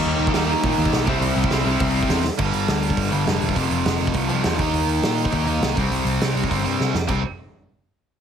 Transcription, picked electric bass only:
\new Staff \with { instrumentName = "Picked electric bass" } { \clef bass \time 4/4 \key g \mixolydian \tempo 4 = 204 ees,8 ees,8 ees,4 bes,8 ees,8 b,,8 c,8 | c,8 c,8 c,8 c,8 c,4 e,4 | g,,8 g,,8 d,4 g,,8 g,,8 f,,8 e,,8 | f,,8 f,,8 f,,8 f,,8 c,8 c,8 e,8 ees,8 |
ees,8 ees,8 bes,4 ees,8 ees,8 c,8 c,8 | c,8 c,8 c,8 c,8 g,,8 g,8 c8 f,8 | c,8 r2. r8 | }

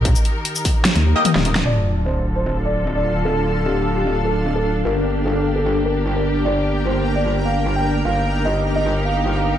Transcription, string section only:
\new Staff \with { instrumentName = "String section" } { \time 4/4 \key d \phrygian \tempo 4 = 150 << { <ees g' bes'>1 | <d f' a'>1~ | <d f' a'>1 | g'1~ |
g'1 | <ees' g'>1 | } \\ { ees'1 | d'1~ | d'1 | bes1~ |
bes1~ | bes1 | } >> }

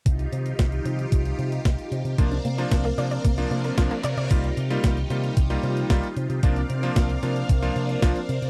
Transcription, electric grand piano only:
\new Staff \with { instrumentName = "Electric grand piano" } { \time 4/4 \key ees \major \tempo 4 = 113 r1 | <f bes d' f'>16 r8 <f bes d' f'>8 r16 <f bes d' f'>8 r16 <f bes d' f'>8. <f bes d' f'>16 r8. | <g bes ees' f'>16 r8 <g bes ees' f'>8 r16 <g bes ees' f'>8 r16 <g bes ees' f'>8. <g bes ees' f'>16 r8. | <f bes d' f'>16 r8 <f bes d' f'>8 r16 <f bes d' f'>8 r16 <f bes d' f'>8. <f bes d' f'>16 r8. | }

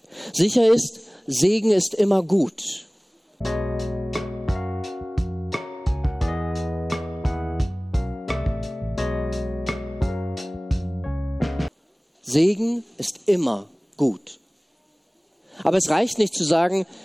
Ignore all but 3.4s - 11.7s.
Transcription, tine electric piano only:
\new Staff \with { instrumentName = "Tine electric piano" } { \time 4/4 \key fis \major \tempo 4 = 87 << { r2. <cis'' ais''>8 gis''16 <ais' fis''>16~ | <ais' fis''>16 r2. r8. | r2. <cis' cis''>4 | } \\ { <b, gis cis'' dis''>4 r8 <cis' fis' ais' e'' eis''>4. r4 | <e b gis' d'' dis''>4 r8 <b e' gis' fis''>8 r8 <fis cis' ais' eis''>8 <c a d'' e''>4 | <b, gis cis'' dis''>4 r8 <fis cis' gis' ais' eis''>4 r4 <cis b dis'' eis''>8 | } >> }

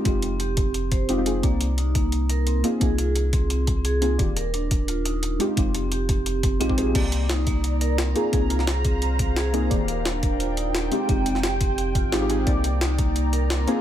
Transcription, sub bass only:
\new Staff \with { instrumentName = "Sub bass" } { \clef bass \time 4/4 \key c \minor \tempo 4 = 174 f,,1 | c,2.~ c,8 r8 | c,1 | ees,,2.~ ees,,8 r8 |
f,,2~ f,,8 f,,8 bes,,4 | c,2.~ c,8 r8 | c,1 | ees,,2.~ ees,,8 r8 |
f,,2~ f,,8. aes,,4~ aes,,16 | c,2.~ c,8 r8 | }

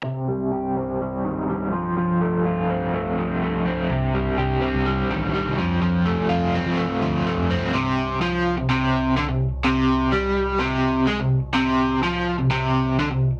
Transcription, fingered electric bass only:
\new Staff \with { instrumentName = "Fingered electric bass" } { \clef bass \time 4/4 \key f \mixolydian \tempo 4 = 125 r1 | r1 | c,4 c,8 r16 c,8. a,,8 r16 c,16 f,8~ | f,4 f,8. f8 r16 d,8 r16 f,8 r16 |
r1 | r1 | r1 | }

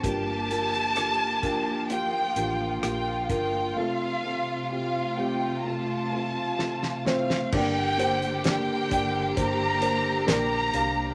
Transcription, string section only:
\new Staff \with { instrumentName = "String section" } { \time 4/4 \key g \minor \tempo 4 = 64 << { g'2 f'2~ | f'1 | g'1 | } \\ { <f bes>1 | <c a>1 | <d bes>1 | } >> }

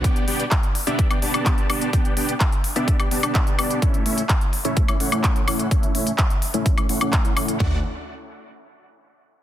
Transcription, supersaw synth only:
\new Staff \with { instrumentName = "Supersaw synth" } { \time 4/4 \key d \major \tempo 4 = 127 <b d' g' d'' g''>8 <b d' g' d'' g''>16 r4 <b d' g' d'' e''>8 <b d' g' d'' g''>16 <b d' g' d'' a''>16 <b d' g' d'' a''>8. <b d' g' d'' a''>8 | <b d' g' d'' g''>8 <b d' g' d'' g''>16 r4 <b d' g' d'' e''>8 <b d' g' d'' g''>16 <b d' g' d'' a''>16 <b d' g' d'' a''>8. <b d' g' d'' a''>8 | <a e' e''>8 <a cis' e' cis'' e''>16 r4 <a cis' e' cis'' e''>8 <a cis' e' cis'' e''>16 <a cis' e' cis'' fis''>16 <a cis' e' cis'' fis''>8. <a cis' e' cis'' fis''>8 | <a cis' e' cis''>8 <a cis' e' cis'' e''>16 r4 <a cis' e' cis'' e''>8 <a cis' e' cis'' e''>16 <a cis' e' cis'' fis''>16 <a cis' e' cis'' fis''>8. <a cis' e' cis'' fis''>8 |
<a d' fis' d'' fis''>8 r2. r8 | }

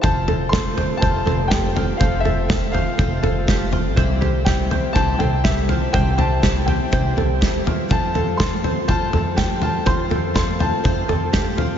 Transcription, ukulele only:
\new Staff \with { instrumentName = "Ukulele" } { \time 4/4 \key f \lydian \tempo 4 = 122 c''8 a'8 a'8 c''8 c''8 a'8 g'8 f'8 | c''8 a'8 a'8 c''8 c''8 a'8 g'8 f'8 | c''8 g'8 g'8 c''8 c''8 a'8 g'8 f'8 | c''8 g'8 g'8 c''8 c''8 a'8 g'8 f'8 |
c''8 a'8 a'8 c''8 c''8 a'8 g'8 f'8 | c''8 a'8 a'8 c''8 c''8 a'8 g'8 f'8 | }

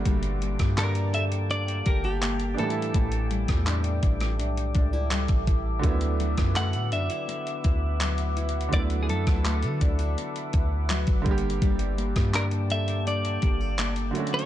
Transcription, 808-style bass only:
\new Staff \with { instrumentName = "808-style bass" } { \clef bass \time 4/4 \key d \major \tempo 4 = 83 g,,8. g,4.~ g,16 g,,4 r8 | a,,8. e,8. a,,8 b,,8 cis,8. a,,8. | d,8. fis,8 a,16 fis,16 r8. d,4. | d,8 fis,16 d,8 d16 d,8 r8 d,8. g,,8. |
g,,8. g,4.~ g,16 g,,4 r8 | }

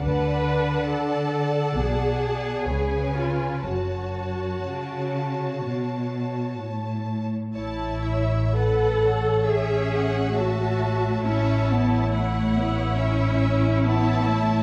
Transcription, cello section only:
\new Staff \with { instrumentName = "Cello section" } { \time 4/4 \key fis \minor \tempo 4 = 67 d2 b,4 cis4 | fis,4 cis4 b,4 a,4 | \key a \major r2 cis'4 a4 | cis'8 b8 a8 b8 cis'4 b8 a8 | }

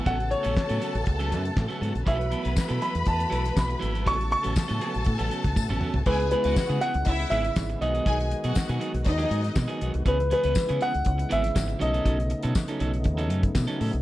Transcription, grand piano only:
\new Staff \with { instrumentName = "Grand piano" } { \time 4/4 \key cis \minor \tempo 4 = 120 fis''8 cis''4. r2 | e''4. b''8 a''4 b''4 | cis'''8 cis'''4. r2 | b'8 b'4 fis''4 e''4 dis''8~ |
dis''2~ dis''8 r4. | b'8 b'4 fis''4 e''4 dis''8~ | dis''2~ dis''8 r4. | }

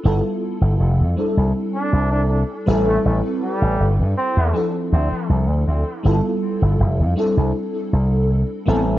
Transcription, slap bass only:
\new Staff \with { instrumentName = "Slap bass" } { \clef bass \time 4/4 \key c \major \tempo 4 = 80 g,,16 r8 g,,16 f,,16 f,16 r16 c,16 r8 c,8. r16 a,,8 | a,,16 r8 a,,16 g,,16 g,16 r16 e,16 r8 d,16 r16 c,16 d,16 d,16 r16 | g,,16 r8 g,,16 f,,16 f,16 r16 c,16 r8 c,8. r16 a,,8 | }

